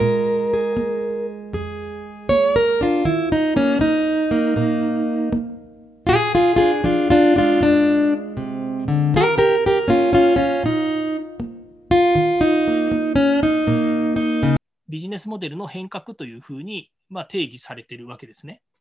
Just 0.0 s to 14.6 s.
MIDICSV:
0, 0, Header, 1, 2, 480
1, 0, Start_track
1, 0, Tempo, 760456
1, 2, Time_signature, 4, 2, 24, 8
1, 9195, End_track
2, 0, Start_track
2, 0, Title_t, "Steel-string acoustic guitar"
2, 0, Program_c, 0, 25
2, 0, Note_on_c, 0, 56, 41
2, 0, Note_on_c, 0, 70, 91
2, 6, Note_on_c, 0, 46, 69
2, 338, Note_on_c, 0, 68, 43
2, 453, Note_off_c, 0, 46, 0
2, 484, Note_on_c, 0, 58, 59
2, 794, Note_off_c, 0, 70, 0
2, 932, Note_off_c, 0, 58, 0
2, 966, Note_off_c, 0, 68, 0
2, 968, Note_on_c, 0, 41, 68
2, 974, Note_on_c, 0, 68, 51
2, 1414, Note_off_c, 0, 41, 0
2, 1447, Note_on_c, 0, 73, 91
2, 1455, Note_on_c, 0, 58, 63
2, 1605, Note_off_c, 0, 73, 0
2, 1608, Note_off_c, 0, 68, 0
2, 1615, Note_on_c, 0, 70, 83
2, 1766, Note_off_c, 0, 56, 0
2, 1769, Note_off_c, 0, 70, 0
2, 1774, Note_on_c, 0, 62, 46
2, 1784, Note_on_c, 0, 65, 91
2, 1898, Note_off_c, 0, 58, 0
2, 1908, Note_off_c, 0, 62, 0
2, 1926, Note_on_c, 0, 51, 74
2, 1927, Note_on_c, 0, 64, 80
2, 1933, Note_off_c, 0, 65, 0
2, 2084, Note_off_c, 0, 64, 0
2, 2096, Note_on_c, 0, 63, 86
2, 2248, Note_off_c, 0, 63, 0
2, 2248, Note_on_c, 0, 58, 45
2, 2251, Note_on_c, 0, 61, 87
2, 2373, Note_off_c, 0, 51, 0
2, 2392, Note_off_c, 0, 58, 0
2, 2395, Note_on_c, 0, 58, 60
2, 2402, Note_off_c, 0, 61, 0
2, 2405, Note_on_c, 0, 63, 90
2, 2714, Note_off_c, 0, 58, 0
2, 2721, Note_on_c, 0, 58, 48
2, 2879, Note_on_c, 0, 46, 70
2, 2881, Note_off_c, 0, 58, 0
2, 2883, Note_on_c, 0, 58, 51
2, 3329, Note_off_c, 0, 46, 0
2, 3359, Note_off_c, 0, 58, 0
2, 3361, Note_on_c, 0, 58, 64
2, 3364, Note_off_c, 0, 63, 0
2, 3811, Note_off_c, 0, 58, 0
2, 3829, Note_on_c, 0, 65, 84
2, 3843, Note_on_c, 0, 68, 98
2, 3850, Note_on_c, 0, 46, 71
2, 3887, Note_off_c, 0, 65, 0
2, 4003, Note_off_c, 0, 68, 0
2, 4007, Note_on_c, 0, 65, 76
2, 4011, Note_on_c, 0, 68, 88
2, 4111, Note_off_c, 0, 65, 0
2, 4143, Note_on_c, 0, 65, 75
2, 4145, Note_off_c, 0, 68, 0
2, 4153, Note_on_c, 0, 68, 84
2, 4166, Note_on_c, 0, 62, 45
2, 4233, Note_off_c, 0, 65, 0
2, 4295, Note_off_c, 0, 46, 0
2, 4310, Note_off_c, 0, 62, 0
2, 4317, Note_on_c, 0, 53, 58
2, 4318, Note_off_c, 0, 68, 0
2, 4318, Note_on_c, 0, 62, 64
2, 4327, Note_on_c, 0, 65, 78
2, 4476, Note_off_c, 0, 65, 0
2, 4480, Note_off_c, 0, 62, 0
2, 4484, Note_on_c, 0, 65, 90
2, 4491, Note_on_c, 0, 62, 77
2, 4639, Note_off_c, 0, 62, 0
2, 4643, Note_off_c, 0, 65, 0
2, 4647, Note_on_c, 0, 62, 66
2, 4655, Note_on_c, 0, 56, 44
2, 4661, Note_on_c, 0, 65, 78
2, 4768, Note_off_c, 0, 53, 0
2, 4801, Note_on_c, 0, 41, 65
2, 4805, Note_off_c, 0, 62, 0
2, 4812, Note_off_c, 0, 65, 0
2, 4815, Note_on_c, 0, 62, 98
2, 5131, Note_off_c, 0, 62, 0
2, 5250, Note_off_c, 0, 41, 0
2, 5282, Note_on_c, 0, 48, 60
2, 5603, Note_off_c, 0, 48, 0
2, 5605, Note_on_c, 0, 50, 58
2, 5762, Note_off_c, 0, 50, 0
2, 5767, Note_off_c, 0, 56, 0
2, 5771, Note_on_c, 0, 51, 74
2, 5783, Note_on_c, 0, 67, 84
2, 5786, Note_on_c, 0, 70, 92
2, 5824, Note_off_c, 0, 67, 0
2, 5916, Note_off_c, 0, 70, 0
2, 5919, Note_on_c, 0, 67, 75
2, 5924, Note_on_c, 0, 70, 80
2, 6027, Note_off_c, 0, 67, 0
2, 6083, Note_off_c, 0, 70, 0
2, 6099, Note_on_c, 0, 67, 73
2, 6106, Note_on_c, 0, 70, 84
2, 6171, Note_off_c, 0, 67, 0
2, 6215, Note_off_c, 0, 51, 0
2, 6235, Note_on_c, 0, 61, 70
2, 6242, Note_on_c, 0, 58, 62
2, 6248, Note_on_c, 0, 65, 80
2, 6254, Note_off_c, 0, 70, 0
2, 6385, Note_off_c, 0, 61, 0
2, 6393, Note_on_c, 0, 61, 76
2, 6396, Note_off_c, 0, 65, 0
2, 6404, Note_on_c, 0, 65, 89
2, 6533, Note_off_c, 0, 61, 0
2, 6541, Note_on_c, 0, 61, 71
2, 6544, Note_off_c, 0, 65, 0
2, 6551, Note_on_c, 0, 65, 80
2, 6690, Note_off_c, 0, 58, 0
2, 6711, Note_off_c, 0, 61, 0
2, 6713, Note_on_c, 0, 46, 66
2, 6716, Note_off_c, 0, 65, 0
2, 6727, Note_on_c, 0, 63, 94
2, 7046, Note_off_c, 0, 63, 0
2, 7165, Note_off_c, 0, 46, 0
2, 7194, Note_on_c, 0, 58, 62
2, 7519, Note_on_c, 0, 65, 105
2, 7645, Note_off_c, 0, 58, 0
2, 7671, Note_on_c, 0, 51, 74
2, 7832, Note_on_c, 0, 63, 87
2, 7839, Note_off_c, 0, 65, 0
2, 8001, Note_on_c, 0, 58, 45
2, 8124, Note_off_c, 0, 51, 0
2, 8150, Note_off_c, 0, 58, 0
2, 8152, Note_on_c, 0, 58, 60
2, 8301, Note_off_c, 0, 63, 0
2, 8304, Note_on_c, 0, 61, 83
2, 8471, Note_off_c, 0, 61, 0
2, 8477, Note_on_c, 0, 63, 75
2, 8604, Note_off_c, 0, 58, 0
2, 8629, Note_on_c, 0, 46, 66
2, 8632, Note_on_c, 0, 58, 52
2, 8932, Note_off_c, 0, 63, 0
2, 8939, Note_on_c, 0, 63, 101
2, 9082, Note_off_c, 0, 46, 0
2, 9107, Note_on_c, 0, 49, 64
2, 9195, Note_off_c, 0, 49, 0
2, 9195, Note_off_c, 0, 58, 0
2, 9195, Note_off_c, 0, 63, 0
2, 9195, End_track
0, 0, End_of_file